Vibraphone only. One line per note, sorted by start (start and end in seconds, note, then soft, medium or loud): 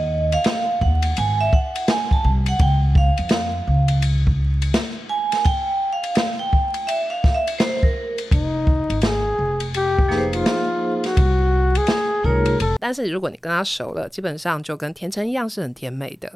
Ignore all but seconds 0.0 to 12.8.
0.00 0.35 D#5 medium
0.33 0.83 F5 loud
0.82 1.18 F#5 medium
1.18 1.41 G#5 loud
1.41 1.53 E5 loud
1.53 1.90 F#5 medium
1.89 2.12 G#5 medium
2.13 2.28 A5 loud
2.48 2.60 F#5 loud
2.62 2.77 G5 loud
2.98 4.00 F5 medium
5.09 5.46 G#5 loud
5.45 5.94 G5 loud
5.93 6.37 F5 loud
6.39 6.89 G5 loud
6.87 7.12 E5 medium
7.10 7.36 F5 medium
7.34 7.60 E5 medium
7.59 7.84 C5 medium
7.83 8.16 A#4 medium
10.08 11.11 F3 medium
10.08 11.11 A#3 medium
10.08 11.12 D#4 medium
10.08 11.12 G#4 medium
10.08 10.19 B4 medium
10.18 11.16 C5 medium
12.22 12.51 A3 medium
12.22 12.52 D#4 medium
12.22 12.52 F4 medium
12.22 12.52 G#4 medium
12.22 12.53 C#5 medium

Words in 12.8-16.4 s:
但是如果你跟他熟了，基本上就跟甜橙一样是很甜美的。